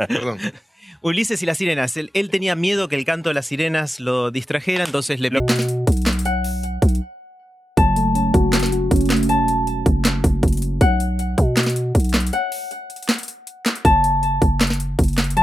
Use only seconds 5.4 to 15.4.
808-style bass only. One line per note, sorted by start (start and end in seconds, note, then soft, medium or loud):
5.40 5.85 B2 loud
5.87 6.78 B1 loud
6.82 7.00 B1 loud
7.77 8.32 F#1 loud
8.34 8.89 F#1 loud
8.91 9.40 F#1 loud
9.39 9.84 E1 loud
9.86 10.22 F#1 loud
10.24 10.42 F#1 loud
10.43 10.79 F#1 loud
10.81 11.36 B1 loud
11.38 11.93 B2 loud
11.95 12.31 B1 loud
13.85 14.39 F#1 loud
14.42 14.96 F#1 loud
14.99 15.43 F#1 loud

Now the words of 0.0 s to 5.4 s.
perdón. Ulises y las sirenas. Él, él tenía miedo que el canto de las sirenas lo distrajera, entonces le Lo